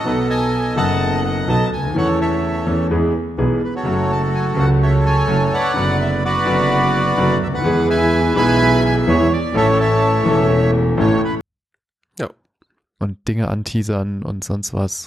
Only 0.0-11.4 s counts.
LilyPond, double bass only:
\new Staff \with { instrumentName = "Double bass" } { \clef bass \time 4/4 \key a \major \tempo 4 = 126 b,,4. fis,,4. b,,8 d,8 | e,4. e,8 e,8 r8 b,,8 r8 | fis,,4. cis,4. fis,,8 r8 | fis,,4. fis,,4. fis,,8 d,8 |
e,4. b,,4. e,8 r8 | a,,4. e,,4. a,,8 r8 | }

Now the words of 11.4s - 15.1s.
Und Dinge anteasern und sonst was.